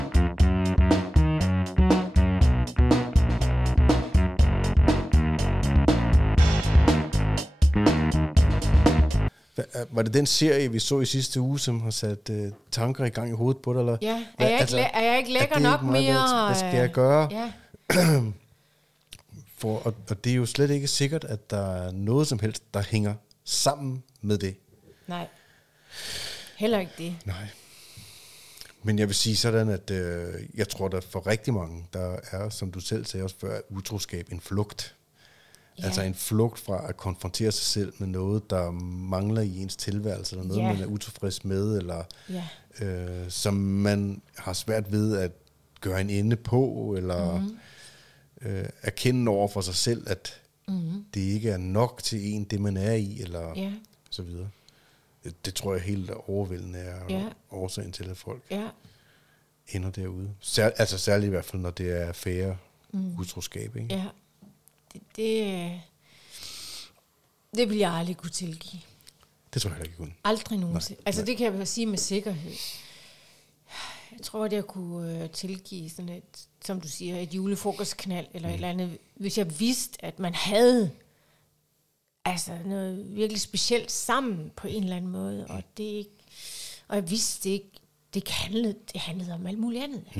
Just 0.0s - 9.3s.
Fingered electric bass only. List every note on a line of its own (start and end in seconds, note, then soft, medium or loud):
0.14 0.25 F2 medium
0.40 0.71 F#2 medium
0.78 0.98 F#2 medium
1.16 1.36 D#3 medium
1.40 1.61 F#2 loud
1.78 1.99 F#3 medium
2.16 2.36 F#2 medium
2.41 2.61 B1 medium
2.79 2.99 B2 medium
3.15 3.36 A#1 medium
3.40 3.71 B1 medium
3.78 3.98 B1 medium
4.15 4.25 F#2 medium
4.39 4.70 F#1 medium
4.77 4.98 F#1 medium
5.13 5.34 D#2 medium
5.39 5.59 F#1 medium
5.63 5.86 C#2 medium
5.88 6.11 A#1 medium
6.13 6.36 G#1 medium
6.37 6.59 G#1 loud
6.64 6.85 G#1 medium
6.89 6.99 D#2 medium
7.13 7.34 G#1 medium
7.75 7.86 G#2 medium
7.88 8.09 D#2 medium
8.13 8.23 D#2 medium
8.37 8.58 G#1 medium
8.63 8.84 G#1 medium
8.88 8.98 D#2 medium
9.14 9.28 G#1 medium